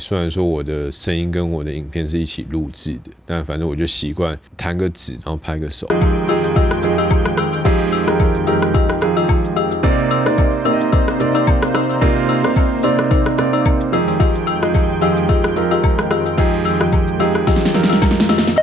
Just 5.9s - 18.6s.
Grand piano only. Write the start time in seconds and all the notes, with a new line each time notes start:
Already playing: C6
5.90 F3 D#4 G4 G#4
6.29 F3 D#4 G4 G#4
6.83 F3 D#4 G4 G#4
7.65 F3 D#4 G4 G#4
8.07 F3 D#4 G4 A#4
8.47 F3 D#4 G4 A#4
9.01 F3 D#4 G4 G#4
9.83 C3 A#3 D#4 D5
10.25 C3 A#3 D#4 D5
10.65 C3 A#3 D#4 D5
10.73 D#5
11.19 C3 A#3 D#4 D5
12.01 C3 A#3 D#4 F4
12.44 C3 A#3 D#4 F5
12.83 C3 A#3 D#4 D5
13.38 C3 A#3 D#4 D5
13.92 F3 D#4 G4 G#4
14.62 F3 D#4 G4 G#4
15.01 F3 D#4 G4 G#4
15.56 F3 D#4 G4 A#4
16.37 F3 D#4 G4 G#4
16.80 F3 D#4 G4 G#4
17.19 F3 D#4 G4 G#4
17.74 F3 D#4 G4 A#4
18.55 C3 A#3 D#4 D#5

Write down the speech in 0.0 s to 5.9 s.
虽然说我的声音跟我的影片是一起录制的，但反正我就习惯弹个指，然后拍个手。